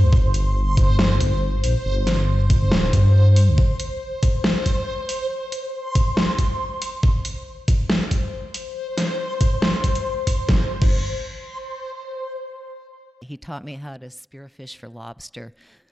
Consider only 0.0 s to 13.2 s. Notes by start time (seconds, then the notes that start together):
Already playing: C5
0.03 D2
0.13 G1, kick
0.34 closed hi-hat
0.77 kick, closed hi-hat
0.89 G1
0.99 snare
1.21 G1, kick, closed hi-hat
1.64 A#1, open hi-hat
1.85 G1
2.07 snare, closed hi-hat
2.50 kick, closed hi-hat
2.62 G1
2.72 D1, snare
2.93 G2, kick, closed hi-hat
3.36 open hi-hat
3.48 D2
3.58 kick
3.80 closed hi-hat
4.23 kick, closed hi-hat
4.44 snare
4.66 kick, closed hi-hat
5.09 open hi-hat
5.52 closed hi-hat
5.95 kick, closed hi-hat
6.17 snare
6.39 kick, closed hi-hat
6.82 open hi-hat
7.03 kick
7.25 closed hi-hat
7.68 kick, closed hi-hat
7.90 snare
8.11 kick, closed hi-hat
8.54 open hi-hat
8.98 snare, closed hi-hat
9.41 kick, closed hi-hat
9.62 snare
9.84 kick, closed hi-hat
9.95 closed hi-hat
10.27 kick, open hi-hat
10.49 G1, kick, snare
10.82 G1, kick, crash